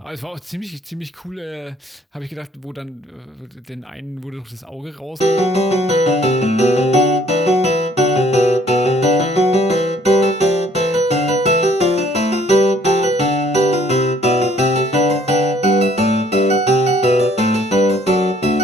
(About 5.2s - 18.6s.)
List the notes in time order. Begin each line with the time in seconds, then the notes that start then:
5.20 E3 G4
5.38 F#3
5.55 G3 C5
5.71 F#3
5.89 E3 B4
6.06 D3
6.23 C3 A4
6.42 A2
6.59 B2 G4
6.77 C3
6.93 D3 F#4
7.28 E3 D4
7.46 F#3
7.64 E3 E4
7.97 D3 F#4
8.16 C3
8.33 B2 G4
8.67 B2 A4
8.85 C3
9.02 D3 B4
9.20 E3
9.36 F#3
9.53 G3
9.70 E3 C5
10.05 G3 B4 C5
10.23 A4
10.40 F3 G4 D5
10.75 E3 A4 C5
10.94 B4
11.11 D3 C5 F5
11.28 B4
11.46 E3 A4 E5
11.63 G4
11.80 F3 F4 D5
11.98 D4
12.15 A3 E4 C5
12.32 F4
12.49 G3 G4 B4
12.85 F3 G4 A4
13.03 B4
13.20 D3 A4
13.55 G4 B4
13.73 F4
13.90 C3 E4 C5
14.23 B2 E4 D5
14.42 F4
14.58 C3 G4 E5
14.76 A4
14.93 D3 B4
15.10 C5
15.28 D3 B4 G5
15.63 G2 F#5
15.81 E5
15.98 A2 A4 D5
16.32 G2 E5
16.50 F#5
16.67 C3 G4 G5
16.86 F#5
17.03 B2 E5
17.19 D5
17.38 A2 A4 C5
17.54 A4
17.71 G2 B4
17.90 C5
18.07 F#2 A4 D5
18.43 D2 E5
18.60 F#5